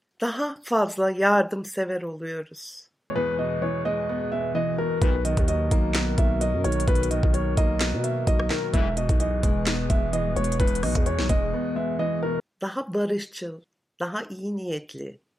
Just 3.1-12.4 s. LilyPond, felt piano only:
\new Staff \with { instrumentName = "Felt piano" } { \clef bass \time 4/4 \key e \lydian \tempo 4 = 129 <e, b, e gis b>8 b,8 e8 gis8 b8 gis8 e8 b,8 | b,8 dis8 fis8 ais8 b8 ais8 fis8 dis8 | b,8 dis8 fis8 ais8 b8 ais8 fis8 dis8 | e,8 b,8 e8 gis8 b8 gis8 e8 b,8 |
e,8 b,8 e8 gis8 b8 gis8 e8 b,8 | }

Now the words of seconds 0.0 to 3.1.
Daha fazla yardımsever oluyoruz.